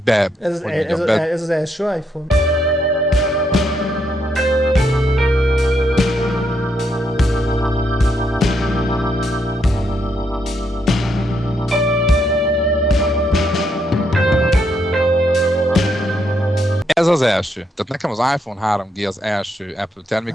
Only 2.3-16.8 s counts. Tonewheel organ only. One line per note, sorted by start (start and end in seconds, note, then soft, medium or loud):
2.30 4.72 C4 medium
2.30 4.73 D#4 medium
2.30 4.72 G4 medium
2.30 4.72 A4 medium
4.76 9.61 A#3 medium
4.76 9.61 D4 medium
4.76 9.61 E4 medium
4.76 9.61 G4 medium
9.64 14.49 G3 medium
9.64 14.50 A#3 medium
9.64 14.49 D4 medium
9.64 14.49 E4 medium
14.53 16.82 A3 medium
14.53 16.82 C4 medium
14.53 16.82 D#4 medium
14.53 16.82 G4 medium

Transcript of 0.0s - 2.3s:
be... Ez az, mondjam, ez, be, ez az első iPhone?